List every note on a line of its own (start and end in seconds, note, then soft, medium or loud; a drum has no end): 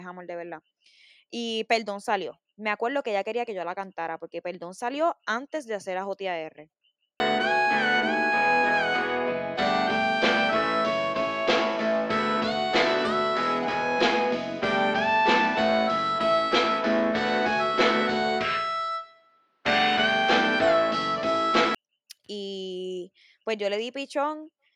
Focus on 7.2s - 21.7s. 7.20 7.33 D2 medium
7.20 7.39 D3 medium
7.20 7.39 A3 medium
7.20 7.39 B3 medium
7.20 7.39 F#4 medium
7.20 7.37 F#5 medium
7.39 7.64 D2 medium
7.39 7.68 D3 medium
7.39 7.69 A3 soft
7.39 7.69 B3 soft
7.39 7.70 F#4 medium
7.39 7.85 G#5 medium
7.69 7.96 D2 medium
7.69 8.31 D3 medium
7.69 8.32 A3 medium
7.69 8.32 B3 medium
7.69 8.33 F#4 medium
7.85 7.98 F#5 medium
8.02 8.27 D#2 medium
8.02 8.30 D3 medium
8.02 8.31 A3 medium
8.02 8.85 G#5 medium
8.32 8.58 E1 medium
8.32 8.63 E2 medium
8.32 8.63 B2 medium
8.32 8.64 E3 medium
8.32 8.63 G#3 medium
8.32 8.62 B3 medium
8.32 8.62 G#4 medium
8.63 8.90 E1 medium
8.63 8.95 E2 medium
8.63 8.95 B2 medium
8.63 8.93 E3 soft
8.63 8.93 G#3 soft
8.63 8.93 B3 soft
8.63 8.93 G#4 soft
8.85 9.24 F#5 medium
8.94 9.21 E1 medium
8.94 9.26 E2 medium
8.94 9.26 B2 medium
8.94 9.26 E3 medium
8.94 9.25 G#3 medium
8.94 9.25 B3 medium
8.94 9.24 G#4 medium
9.25 9.53 F#1 medium
9.25 9.56 E2 medium
9.25 9.56 B2 medium
9.25 9.57 E3 soft
9.25 9.57 G#3 soft
9.25 9.58 B3 medium
9.25 9.58 G#4 soft
9.57 9.84 G1 medium
9.57 9.90 G3 medium
9.57 9.90 A3 medium
9.57 9.88 D4 medium
9.57 9.87 G4 medium
9.57 9.90 F#5 medium
9.57 kick medium
9.57 open hi-hat medium
9.88 10.15 G1 medium
9.88 10.19 G3 medium
9.88 10.21 A3 soft
9.88 10.21 D4 soft
9.88 10.21 G4 soft
9.88 10.54 G5 medium
9.88 kick medium
9.88 open hi-hat soft
10.21 10.47 G1 medium
10.21 10.52 G3 medium
10.21 10.51 A3 medium
10.21 10.52 D4 medium
10.21 10.51 G4 medium
10.21 snare loud
10.21 open hi-hat medium
10.51 10.78 A1 medium
10.51 11.16 A2 soft
10.51 11.16 E3 soft
10.51 11.15 A3 soft
10.51 11.14 C#4 soft
10.51 11.13 E4 soft
10.51 10.86 E5 medium
10.51 kick medium
10.51 open hi-hat soft
10.84 11.10 F#1 medium
10.84 11.13 A2 medium
10.84 11.13 E3 medium
10.84 11.14 C#5 medium
10.84 open hi-hat medium
11.14 11.41 A1 medium
11.14 11.44 A2 medium
11.14 11.45 E3 medium
11.14 11.46 A3 soft
11.14 11.47 C#4 soft
11.14 11.47 E4 soft
11.14 11.75 C#5 medium
11.14 kick medium
11.14 open hi-hat soft
11.47 11.73 A1 medium
11.47 11.79 A2 medium
11.47 11.79 E3 medium
11.47 11.78 A3 medium
11.47 11.78 C#4 medium
11.47 11.77 E4 medium
11.47 snare loud
11.47 open hi-hat medium
11.78 12.04 A1 medium
11.78 12.09 A2 medium
11.78 12.09 E3 medium
11.78 12.08 A3 soft
11.78 12.10 C#4 soft
11.78 12.10 E4 soft
11.78 open hi-hat soft
12.09 12.36 D2 medium
12.09 12.41 D3 medium
12.09 12.42 A3 medium
12.09 12.41 B3 medium
12.09 12.40 F#4 medium
12.09 12.40 E5 medium
12.09 kick medium
12.09 open hi-hat medium
12.41 12.67 D2 medium
12.41 12.70 D3 medium
12.41 12.72 A3 soft
12.41 12.72 B3 soft
12.41 12.73 F#4 soft
12.41 12.87 F#5 medium
12.41 kick medium
12.41 open hi-hat soft
12.72 12.99 D2 medium
12.72 13.35 D3 medium
12.72 13.36 A3 medium
12.72 13.36 B3 medium
12.72 13.37 F#4 medium
12.72 snare loud
12.72 open hi-hat medium
12.87 13.01 E5 medium
13.04 13.30 D2 medium
13.04 13.33 D3 medium
13.04 13.33 A3 medium
13.04 13.62 E5 medium
13.04 kick medium
13.04 open hi-hat soft
13.35 13.62 E1 medium
13.35 13.66 E2 medium
13.35 13.66 B2 medium
13.35 13.67 E3 medium
13.35 13.68 G#3 medium
13.35 13.67 B3 medium
13.35 13.66 G#4 medium
13.35 open hi-hat medium
13.60 13.67 F#5 medium
13.65 13.93 E1 medium
13.65 13.97 E2 medium
13.65 13.98 B2 medium
13.65 13.99 G#3 soft
13.65 13.99 B3 soft
13.65 13.99 G#4 soft
13.65 14.30 G#5 medium
13.65 kick medium
13.65 open hi-hat soft
13.69 13.99 E3 soft
13.99 14.24 E1 medium
13.99 14.31 E2 medium
13.99 14.31 B2 medium
13.99 14.31 E3 medium
13.99 14.31 G#3 medium
13.99 14.30 B3 medium
13.99 14.29 G#4 medium
13.99 snare loud
13.99 open hi-hat medium
14.30 14.56 F#1 medium
14.30 14.59 E2 medium
14.30 14.60 B2 medium
14.30 14.62 E3 soft
14.30 14.62 G#3 soft
14.30 14.63 B3 soft
14.30 14.62 G#4 soft
14.30 open hi-hat soft
14.62 14.88 G1 medium
14.62 14.94 G3 medium
14.62 14.94 A3 medium
14.62 14.94 D4 medium
14.62 14.93 G4 medium
14.62 14.92 G5 medium
14.62 kick loud
14.62 open hi-hat medium
14.94 15.19 G1 medium
14.94 15.22 G3 medium
14.94 15.24 A3 soft
14.94 15.24 D4 soft
14.94 15.25 G4 soft
14.94 15.60 A5 medium
14.94 kick medium
14.94 open hi-hat soft
15.25 15.51 B1 medium
15.25 15.57 G3 medium
15.25 15.56 A3 medium
15.25 15.56 D4 medium
15.25 15.55 G4 medium
15.25 snare medium
15.25 open hi-hat medium
15.56 15.82 A1 medium
15.56 16.20 A2 soft
15.56 16.20 E3 soft
15.56 16.20 A3 soft
15.56 16.20 C#4 medium
15.56 16.19 E4 medium
15.56 15.90 F#5 medium
15.56 kick medium
15.56 open hi-hat soft
15.88 16.14 F#1 medium
15.88 16.16 A2 medium
15.88 16.17 E3 medium
15.88 16.20 E5 medium
15.88 open hi-hat medium
16.20 16.46 A1 medium
16.20 16.48 A2 medium
16.20 16.49 E3 medium
16.20 16.50 A3 soft
16.20 16.51 C#4 soft
16.20 16.51 E4 medium
16.20 16.79 E5 medium
16.20 kick medium
16.20 open hi-hat soft
16.51 16.77 A1 medium
16.51 16.83 A2 medium
16.51 16.83 E3 medium
16.51 16.83 A3 medium
16.51 16.82 C#4 medium
16.51 16.81 E4 medium
16.51 snare loud
16.51 open hi-hat medium
16.82 17.09 E2 medium
16.82 17.13 A2 medium
16.82 17.13 E3 medium
16.82 17.13 A3 soft
16.82 17.14 C#4 soft
16.82 17.14 E4 medium
16.82 open hi-hat soft
17.13 17.40 D2 medium
17.13 17.45 D3 medium
17.13 17.46 A3 medium
17.13 17.45 B3 medium
17.13 17.43 F#4 medium
17.13 17.48 F#5 medium
17.13 kick medium
17.13 open hi-hat medium
17.44 17.71 D2 medium
17.44 17.74 D3 medium
17.44 17.76 A3 soft
17.44 17.76 B3 soft
17.44 17.77 F#4 medium
17.44 17.63 G#5 medium
17.44 kick medium
17.44 open hi-hat soft
17.62 18.09 E5 medium
17.77 18.03 D2 medium
17.77 18.40 D3 medium
17.77 18.41 A3 medium
17.77 18.40 B3 medium
17.77 18.41 F#4 medium
17.77 snare loud
17.77 open hi-hat medium
18.08 18.34 D2 medium
18.08 18.38 D3 medium
18.08 18.38 A3 medium
18.08 18.39 F#5 medium
18.08 kick medium
18.08 open hi-hat soft
18.40 18.99 E5 medium
18.40 kick medium
18.40 crash medium
19.65 19.91 G1 medium
19.65 19.97 G3 medium
19.65 19.97 A3 medium
19.65 19.97 D4 medium
19.65 19.96 G4 medium
19.65 19.96 F#5 loud
19.65 kick loud
19.65 crash medium
19.97 20.23 G1 medium
19.97 20.25 G3 medium
19.97 20.28 A3 soft
19.97 20.29 D4 soft
19.97 20.29 G4 soft
19.97 20.57 G5 loud
19.97 kick medium
19.97 open hi-hat soft
20.28 20.54 B1 medium
20.28 20.60 G3 medium
20.28 20.59 A3 medium
20.28 20.60 D4 medium
20.28 20.59 G4 medium
20.28 snare medium
20.28 open hi-hat medium
20.60 20.85 A1 medium
20.60 21.24 A2 soft
20.60 21.23 E3 soft
20.60 21.23 A3 soft
20.60 21.22 C#4 medium
20.60 21.21 E4 medium
20.60 20.90 E5 medium
20.60 kick medium
20.60 open hi-hat soft
20.91 21.17 F#1 medium
20.91 21.20 A2 medium
20.91 21.20 E3 medium
20.91 21.15 E5 medium
20.91 open hi-hat medium
21.16 21.24 D5 soft
21.22 21.48 A1 medium
21.22 21.51 A2 medium
21.22 21.51 E3 medium
21.22 21.54 A3 soft
21.22 21.55 C#4 soft
21.22 21.54 E4 medium
21.22 21.75 E5 medium
21.22 kick medium
21.22 open hi-hat soft
21.54 21.75 A1 medium
21.54 21.75 A2 medium
21.54 21.75 E3 medium
21.54 21.75 A3 medium
21.54 21.75 C#4 medium
21.54 21.75 E4 medium
21.54 snare loud
21.54 open hi-hat medium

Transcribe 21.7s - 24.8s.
Y pues yo le di pichón